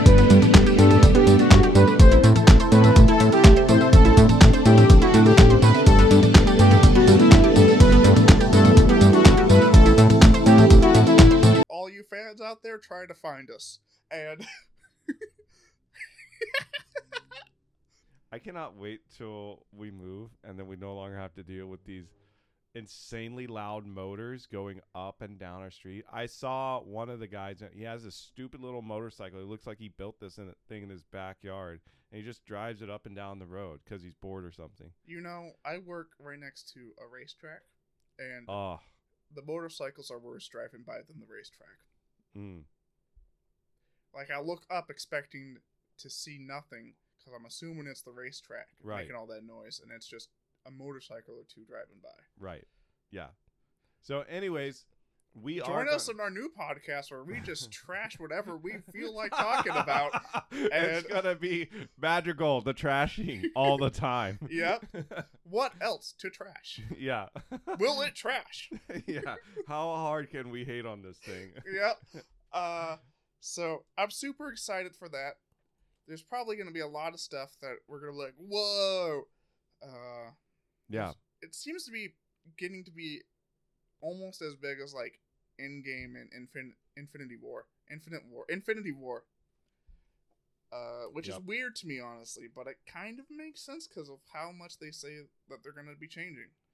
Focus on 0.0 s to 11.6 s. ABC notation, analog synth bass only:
X:1
M:4/4
L:1/8
Q:1/4=124
K:Ador
V:1 name="Analog synth bass" clef=bass
G,,, G,, G,,, G,, G,,, G,, G,,, G,, | A,,, A,, A,,, A,, A,,, A,, A,,, A,, | A,,, A,, A,,, A,, A,,, A,, A,,, A,, | G,,, G,, G,,, G,, G,,, G,, G,,, G,, |
G,,, G,, G,,, G,, G,,, G,, G,,, G,, | A,,, A,, A,,, A,, A,,, A,, A,,, A,, |]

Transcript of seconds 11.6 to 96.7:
All you fans out there trying to find us, and I cannot wait till we move and then we no longer have to deal with these insanely loud motors going up and down our street. I saw one of the guys. He has a stupid little motorcycle. It looks like he built this in, thing in his backyard, and he just drives it up and down the road because he's bored or something. you know, I work right next to a racetrack, and Oh, the motorcycles are worse driving by than the racetrack. mm. Like I look up expecting to see nothing because I'm assuming it's the racetrack Right. making all that noise, and it's just a motorcycle or two driving by. right, yeah. So, anyways, we are Join us gonna- our new podcast where we just trash whatever we feel like talking about. And it's gonna be Madrigal, the trashing all the time. Yep. What else to trash? yeah. Will it trash? yeah. How hard can we hate on this thing? yep. Uh, so I'm super excited for that. There's probably going to be a lot of stuff that we're going to be like, whoa. Uh, Yeah. it seems to be getting to be almost as big as like Endgame and Infin- Infinity War, Infinite War, Infinity War. Uh, which is weird to me, honestly, but it kind of makes sense because of how much they say that they're going to be changing,